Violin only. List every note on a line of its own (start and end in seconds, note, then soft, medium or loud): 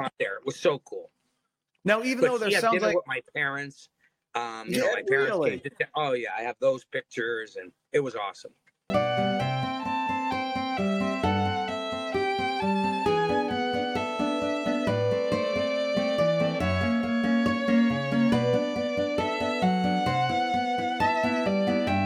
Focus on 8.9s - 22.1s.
8.93 9.41 F#5 soft
9.39 9.82 G5 soft
9.83 10.32 A5 medium
10.31 10.78 G5 soft
10.77 11.25 E5 medium
11.23 11.69 F#5 soft
11.68 12.13 E5 soft
12.15 12.61 G5 soft
12.60 13.07 A5 medium
13.05 13.50 G#5 medium
13.50 13.98 F#5 medium
13.96 14.89 E5 medium
14.88 16.61 D5 medium
16.62 17.03 C#5 medium
17.04 18.34 C#5 medium
18.32 19.22 D5 medium
19.20 19.64 E5 medium
19.63 21.01 F#5 medium
21.02 21.48 E5 medium
21.46 21.88 D5 medium
21.86 22.06 E5 medium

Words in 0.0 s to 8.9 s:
not there. It was so cool. Now, even But though there she sounds like with my parents. Um, you know, Yeah, my parents really? came to oh yeah, I have those pictures and it was awesome.